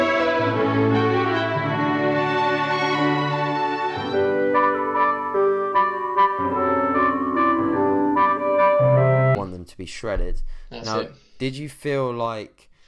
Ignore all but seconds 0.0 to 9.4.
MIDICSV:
0, 0, Header, 1, 10, 480
1, 0, Start_track
1, 0, Key_signature, 2, "major"
1, 0, Tempo, 373599
1, 709, Time_signature, 3, 2, 24, 8
1, 1191, Tempo, 397351
1, 2631, Tempo, 402414
1, 5033, Key_signature, 1, "major"
1, 11257, End_track
2, 0, Start_track
2, 0, Title_t, "Flute section"
2, 0, Program_c, 0, 73
2, 5519, Note_on_c, 0, 83, 40
2, 5608, Note_off_c, 0, 83, 0
2, 5987, Note_on_c, 0, 83, 40
2, 6075, Note_off_c, 0, 83, 0
2, 6952, Note_on_c, 0, 83, 39
2, 7043, Note_off_c, 0, 83, 0
2, 7457, Note_on_c, 0, 83, 35
2, 7542, Note_off_c, 0, 83, 0
2, 8384, Note_on_c, 0, 84, 41
2, 8474, Note_off_c, 0, 84, 0
2, 8869, Note_on_c, 0, 84, 41
2, 8956, Note_off_c, 0, 84, 0
2, 9827, Note_on_c, 0, 83, 44
2, 9919, Note_off_c, 0, 83, 0
2, 10333, Note_on_c, 0, 83, 42
2, 10417, Note_off_c, 0, 83, 0
2, 11257, End_track
3, 0, Start_track
3, 0, Title_t, "Violin section"
3, 0, Program_c, 1, 48
3, 238, Note_on_c, 1, 76, 41
3, 341, Note_off_c, 1, 76, 0
3, 1213, Note_on_c, 1, 79, 33
3, 1310, Note_off_c, 1, 79, 0
3, 1693, Note_on_c, 1, 79, 33
3, 1790, Note_off_c, 1, 79, 0
3, 2637, Note_on_c, 1, 81, 38
3, 3317, Note_off_c, 1, 81, 0
3, 3355, Note_on_c, 1, 85, 41
3, 3582, Note_on_c, 1, 83, 34
3, 3586, Note_off_c, 1, 85, 0
3, 4055, Note_on_c, 1, 81, 33
3, 4060, Note_off_c, 1, 83, 0
3, 4791, Note_on_c, 1, 79, 33
3, 4797, Note_off_c, 1, 81, 0
3, 5028, Note_off_c, 1, 79, 0
3, 11257, End_track
4, 0, Start_track
4, 0, Title_t, "Oboe"
4, 0, Program_c, 2, 68
4, 5517, Note_on_c, 2, 74, 38
4, 5696, Note_off_c, 2, 74, 0
4, 6016, Note_on_c, 2, 74, 38
4, 6185, Note_off_c, 2, 74, 0
4, 6957, Note_on_c, 2, 74, 38
4, 7137, Note_off_c, 2, 74, 0
4, 7461, Note_on_c, 2, 74, 35
4, 7629, Note_off_c, 2, 74, 0
4, 8382, Note_on_c, 2, 74, 40
4, 8562, Note_off_c, 2, 74, 0
4, 8886, Note_on_c, 2, 74, 38
4, 9056, Note_off_c, 2, 74, 0
4, 9838, Note_on_c, 2, 74, 40
4, 10019, Note_off_c, 2, 74, 0
4, 10338, Note_on_c, 2, 74, 41
4, 10505, Note_off_c, 2, 74, 0
4, 11257, End_track
5, 0, Start_track
5, 0, Title_t, "Violin section"
5, 0, Program_c, 3, 48
5, 0, Note_on_c, 3, 73, 70
5, 237, Note_off_c, 3, 73, 0
5, 239, Note_on_c, 3, 71, 66
5, 703, Note_on_c, 3, 69, 64
5, 710, Note_off_c, 3, 71, 0
5, 1419, Note_off_c, 3, 69, 0
5, 1437, Note_on_c, 3, 67, 55
5, 1679, Note_on_c, 3, 64, 47
5, 1680, Note_off_c, 3, 67, 0
5, 2150, Note_off_c, 3, 64, 0
5, 2161, Note_on_c, 3, 62, 49
5, 4567, Note_off_c, 3, 62, 0
5, 11257, End_track
6, 0, Start_track
6, 0, Title_t, "Clarinet"
6, 0, Program_c, 4, 71
6, 4320, Note_on_c, 4, 69, 46
6, 4988, Note_off_c, 4, 69, 0
6, 5038, Note_on_c, 4, 71, 67
6, 5765, Note_on_c, 4, 69, 58
6, 5783, Note_off_c, 4, 71, 0
6, 6481, Note_on_c, 4, 67, 60
6, 6499, Note_off_c, 4, 69, 0
6, 6947, Note_off_c, 4, 67, 0
6, 6954, Note_on_c, 4, 66, 56
6, 7443, Note_off_c, 4, 66, 0
6, 7450, Note_on_c, 4, 67, 58
6, 7910, Note_off_c, 4, 67, 0
6, 7916, Note_on_c, 4, 69, 58
6, 8380, Note_off_c, 4, 69, 0
6, 8399, Note_on_c, 4, 66, 54
6, 8879, Note_on_c, 4, 64, 58
6, 8897, Note_off_c, 4, 66, 0
6, 9347, Note_on_c, 4, 62, 60
6, 9365, Note_off_c, 4, 64, 0
6, 9830, Note_off_c, 4, 62, 0
6, 9838, Note_on_c, 4, 67, 57
6, 10098, Note_on_c, 4, 74, 64
6, 10116, Note_off_c, 4, 67, 0
6, 10798, Note_on_c, 4, 76, 73
6, 10816, Note_off_c, 4, 74, 0
6, 11257, Note_off_c, 4, 76, 0
6, 11257, End_track
7, 0, Start_track
7, 0, Title_t, "Viola section"
7, 0, Program_c, 5, 48
7, 0, Note_on_c, 5, 64, 55
7, 702, Note_on_c, 5, 61, 56
7, 704, Note_off_c, 5, 64, 0
7, 1178, Note_off_c, 5, 61, 0
7, 1189, Note_on_c, 5, 66, 51
7, 1669, Note_off_c, 5, 66, 0
7, 1678, Note_on_c, 5, 64, 40
7, 2141, Note_on_c, 5, 66, 43
7, 2149, Note_off_c, 5, 64, 0
7, 4748, Note_off_c, 5, 66, 0
7, 11257, End_track
8, 0, Start_track
8, 0, Title_t, "Harp"
8, 0, Program_c, 6, 46
8, 0, Note_on_c, 6, 43, 41
8, 0, Note_on_c, 6, 59, 38
8, 0, Note_on_c, 6, 64, 36
8, 0, Note_on_c, 6, 67, 34
8, 485, Note_on_c, 6, 45, 41
8, 543, Note_on_c, 6, 61, 32
8, 589, Note_off_c, 6, 64, 0
8, 604, Note_on_c, 6, 64, 35
8, 611, Note_off_c, 6, 43, 0
8, 642, Note_off_c, 6, 59, 0
8, 642, Note_off_c, 6, 67, 0
8, 657, Note_on_c, 6, 67, 32
8, 1930, Note_on_c, 6, 50, 29
8, 1980, Note_on_c, 6, 57, 25
8, 2037, Note_on_c, 6, 62, 25
8, 2063, Note_off_c, 6, 45, 0
8, 2089, Note_on_c, 6, 66, 26
8, 2090, Note_off_c, 6, 61, 0
8, 2119, Note_off_c, 6, 64, 0
8, 2144, Note_off_c, 6, 67, 0
8, 4816, Note_on_c, 6, 43, 34
8, 4873, Note_on_c, 6, 59, 32
8, 4905, Note_off_c, 6, 62, 0
8, 4919, Note_on_c, 6, 62, 31
8, 4943, Note_off_c, 6, 50, 0
8, 4968, Note_off_c, 6, 57, 0
8, 4976, Note_on_c, 6, 67, 29
8, 5021, Note_off_c, 6, 66, 0
8, 7706, Note_on_c, 6, 42, 36
8, 7754, Note_on_c, 6, 60, 34
8, 7795, Note_off_c, 6, 62, 0
8, 7809, Note_on_c, 6, 62, 29
8, 7829, Note_off_c, 6, 43, 0
8, 7858, Note_off_c, 6, 59, 0
8, 7865, Note_on_c, 6, 69, 32
8, 7909, Note_off_c, 6, 67, 0
8, 9148, Note_on_c, 6, 43, 39
8, 9198, Note_on_c, 6, 59, 31
8, 9237, Note_off_c, 6, 62, 0
8, 9251, Note_on_c, 6, 62, 32
8, 9266, Note_off_c, 6, 42, 0
8, 9290, Note_off_c, 6, 60, 0
8, 9310, Note_on_c, 6, 67, 31
8, 9345, Note_off_c, 6, 69, 0
8, 10578, Note_on_c, 6, 48, 40
8, 10632, Note_on_c, 6, 55, 32
8, 10685, Note_on_c, 6, 60, 34
8, 10711, Note_off_c, 6, 43, 0
8, 10727, Note_off_c, 6, 67, 0
8, 10737, Note_off_c, 6, 59, 0
8, 10741, Note_on_c, 6, 67, 33
8, 10763, Note_off_c, 6, 62, 0
8, 11257, Note_off_c, 6, 48, 0
8, 11257, Note_off_c, 6, 55, 0
8, 11257, Note_off_c, 6, 60, 0
8, 11257, Note_off_c, 6, 67, 0
8, 11257, End_track
9, 0, Start_track
9, 0, Title_t, "Bassoon"
9, 0, Program_c, 7, 70
9, 5034, Note_on_c, 7, 55, 45
9, 5432, Note_off_c, 7, 55, 0
9, 6474, Note_on_c, 7, 55, 50
9, 6866, Note_off_c, 7, 55, 0
9, 7923, Note_on_c, 7, 54, 52
9, 8311, Note_off_c, 7, 54, 0
9, 9351, Note_on_c, 7, 55, 52
9, 9748, Note_off_c, 7, 55, 0
9, 10798, Note_on_c, 7, 48, 51
9, 11188, Note_off_c, 7, 48, 0
9, 11257, End_track
10, 0, Start_track
10, 0, Title_t, "Cello section"
10, 0, Program_c, 8, 48
10, 716, Note_on_c, 8, 45, 51
10, 1110, Note_off_c, 8, 45, 0
10, 2154, Note_on_c, 8, 50, 39
10, 2550, Note_off_c, 8, 50, 0
10, 3595, Note_on_c, 8, 50, 35
10, 3983, Note_off_c, 8, 50, 0
10, 11257, End_track
0, 0, End_of_file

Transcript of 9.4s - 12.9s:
want them to be shredded. that's now, it. did you feel like